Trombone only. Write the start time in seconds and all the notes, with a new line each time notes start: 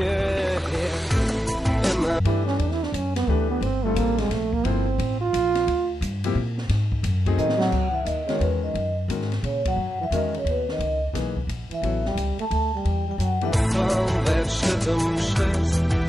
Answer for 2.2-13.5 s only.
2.26 E4
2.47 C#4
2.60 D4
2.72 E4
2.83 D4
2.96 C#4
3.16 B3
3.29 A3
3.50 B3
3.63 C4
3.84 A3
3.97 A#3
4.19 G#3
4.32 A3
4.53 A#3
4.66 C4
5.21 F4
7.37 D#3
7.58 F#3
7.91 E3
8.04 D#3
8.26 C#3
8.38 B2
8.62 D#3
9.43 C#3
9.66 F#3
10.01 E3
10.12 D#3
10.34 C#3
10.47 B2
10.69 D#3
11.71 E3
12.05 G3
12.40 A3
12.52 A3
12.75 G3
13.08 G3
13.18 F#3
13.41 E3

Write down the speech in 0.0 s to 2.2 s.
her. Immer